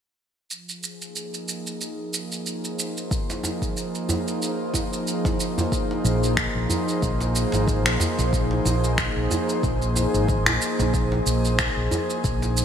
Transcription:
0.50 analog synth pad F3, shaker
0.69 shaker
0.74 analog synth pad G#4
0.83 shaker
1.02 analog synth pad A#3, shaker
1.06 analog synth pad D#4
1.16 shaker
1.34 shaker
1.48 shaker
1.67 shaker
1.81 shaker
2.14 shaker
2.32 shaker
2.46 shaker
2.59 analog synth pad C5
2.65 shaker
2.79 shaker
2.98 shaker
3.11 kick, shaker
3.30 djembe slap, shaker
3.43 djembe tone, shaker
3.62 kick, shaker
3.77 shaker
3.95 shaker
4.09 djembe bass, shaker
4.28 shaker
4.42 shaker
4.74 kick, djembe tone, shaker
4.93 shaker
5.08 shaker
5.25 kick, djembe slap, djembe tone, shaker
5.40 shaker
5.58 djembe tone, djembe bass, shaker
5.72 kick, shaker
5.91 djembe slap
6.04 fretless electric bass A#1, shaker
6.24 shaker
6.37 finger snap, kick, shaker
6.55 fretless electric bass A#1
6.70 djembe bass, shaker
6.89 shaker
7.02 fretless electric bass A#1, kick, shaker
7.20 djembe slap, shaker
7.36 shaker
7.52 fretless electric bass G#1, djembe slap, shaker
7.68 kick, shaker
7.86 fretless electric bass A#1, finger snap, shaker
8.00 djembe tone, djembe bass, shaker
8.18 fretless electric bass A#1, djembe slap, shaker
8.33 kick, shaker
8.51 djembe slap
8.65 fretless electric bass A#1, djembe tone, shaker
8.84 shaker
8.98 finger snap, kick, shaker
9.16 fretless electric bass A#1
9.31 djembe bass, shaker
9.49 shaker
9.63 fretless electric bass A#1, kick, shaker
9.82 shaker
9.96 djembe tone, shaker
10.14 fretless electric bass G#1, shaker
10.29 kick, shaker
10.46 fretless electric bass A#1, finger snap, djembe slap, djembe tone, shaker
10.62 shaker
10.79 fretless electric bass A#1, djembe tone, shaker
10.94 kick, shaker
11.12 djembe slap
11.26 fretless electric bass A#1, shaker
11.45 shaker
11.59 finger snap, kick, shaker
11.77 fretless electric bass A#1
11.91 djembe bass, shaker
12.10 shaker
12.24 fretless electric bass A#1, kick, shaker
12.42 djembe slap, shaker
12.57 shaker

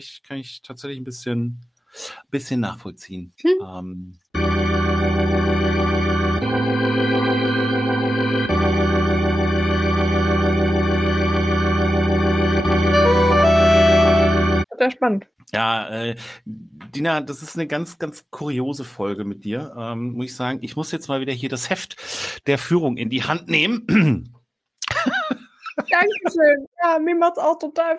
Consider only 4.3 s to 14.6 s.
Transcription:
4.34 tonewheel organ E2 G3 D4 F#4
6.42 tonewheel organ A2 B3 C4 G4
8.49 tonewheel organ E2 G3 D4 F#4
12.64 tonewheel organ E2 G3 D4 F#4
12.93 harmonica D5
13.07 harmonica B4
13.33 harmonica D5
13.44 harmonica E5

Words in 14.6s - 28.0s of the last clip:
Sehr spannend. Ja, äh, Dina, das ist eine ganz, ganz kuriose Folge mit dir. Ähm, muss ich sagen, ich muss jetzt mal wieder hier das Heft der Führung in die Hand nehmen. Dankeschön. Ja, mir macht es auch total